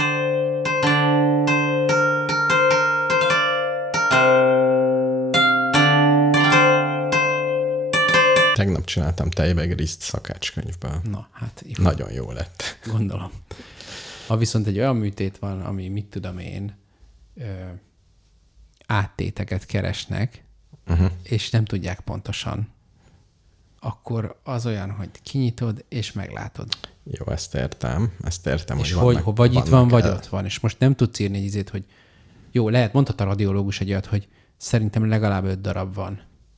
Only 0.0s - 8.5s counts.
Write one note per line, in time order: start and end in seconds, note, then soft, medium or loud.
0.00 0.81 D3 soft
0.00 0.65 C5 medium
0.00 0.86 D5 soft
0.00 0.76 F5 soft
0.00 0.62 G5 soft
0.00 0.43 A#5 soft
0.00 0.31 C6 soft
0.65 1.47 C5 soft
0.83 3.29 D3 soft
0.83 2.71 D5 medium
1.47 2.49 C5 medium
1.89 2.28 A#4 medium
2.29 2.70 A#4 medium
2.50 3.09 C5 medium
2.70 3.93 A#4 medium
3.10 4.12 C5 medium
3.21 4.88 F5 soft
3.30 5.14 D5 medium
3.94 6.06 A#4 medium
4.11 5.73 C3 soft
4.11 6.10 C5 medium
5.34 6.44 F5 medium
5.74 8.14 D3 soft
5.74 6.33 D5 medium
6.34 6.50 D5 medium
6.34 7.67 C6 soft
6.40 7.99 G5 soft
6.40 7.80 A#5 soft
6.44 8.11 F5 soft
6.50 7.12 C5 medium
6.50 7.93 D5 soft
7.12 8.13 C5 medium
7.93 8.08 D5 medium
8.08 8.36 D5 medium
8.14 8.55 C5 medium
8.36 8.55 D5 medium